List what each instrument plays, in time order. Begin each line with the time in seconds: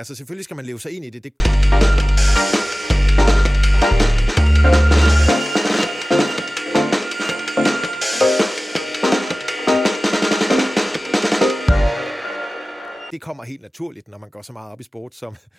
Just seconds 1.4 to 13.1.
Already playing: synth texture F6
1.45 808-style bass G1, kick, ride
1.53 ride
1.63 ride
1.72 synth stab G3 D4 F4 A#4
1.81 snare, ride
1.98 kick, ride
2.09 ride
2.17 open hi-hat
2.36 synth stab G3 D4 F4 A#4, ride
2.53 snare, ride
2.72 ride
2.90 808-style bass G1, kick, ride
3.08 ride
3.18 synth stab G3 D4 F4 A#4, snare
3.27 snare, ride
3.36 snare
3.45 kick, ride
3.54 ride
3.63 ride
3.82 synth stab G3 D4 F4 A#4, snare, ride
3.91 808-style bass D1
4.00 snare, ride
4.09 ride
4.18 ride
4.28 snare
4.37 808-style bass D2, kick, ride
4.46 ride
4.55 ride
4.64 synth stab D3 A3 C4 F4
4.73 snare, ride
4.91 snare, ride
4.96 snare, ride
5.01 snare, ride
5.05 snare, ride
5.09 open hi-hat
5.28 synth stab D3 A3 C4 F4, snare, ride
5.38 ride
5.46 ride
5.55 snare, ride
5.65 snare, ride
5.70 snare, ride
5.74 snare, ride
5.79 snare, ride
5.83 kick, ride
6.01 ride
6.11 synth stab D3 A3 C4 F4, snare
6.19 snare, ride
6.29 snare
6.38 kick, ride
6.47 ride
6.57 ride
6.74 synth stab D3 A3 C4 F4, snare, ride
6.92 snare, ride
7.02 ride
7.11 ride
7.19 snare
7.29 kick, ride
7.39 ride
7.48 ride
7.57 synth stab D3 A3 C4 F4
7.65 snare, ride
7.84 kick, ride
7.93 ride
8.01 open hi-hat
8.20 synth stab C4 G4 A#4 D#5, ride
8.39 snare, ride
8.57 ride
8.75 kick, ride
8.94 ride
9.03 synth stab C4 G4 A#4 D#5, snare
9.12 snare, ride
9.21 snare
9.30 kick, ride
9.40 ride
9.48 ride
9.67 synth stab C4 G4 A#4 D#5, snare, ride
9.85 snare, ride
9.95 ride
10.04 snare, ride
10.13 snare, ride
10.22 snare, ride
10.31 snare, ride
10.41 snare, ride
10.50 synth stab C4 G4 A#4 D#5, snare, ride
10.58 snare, ride
10.77 snare, ride
10.86 snare
10.94 kick, ride
11.05 ride
11.14 snare, ride
11.22 snare, ride
11.31 snare, ride
11.41 synth stab C4 G4 A#4 D#5, snare, ride
11.50 ride
11.68 808-style bass G1, synth stab G3 D4 F4 A#4, kick, crash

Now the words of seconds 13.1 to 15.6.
Det kommer helt naturligt, når man går så meget op i sport, som,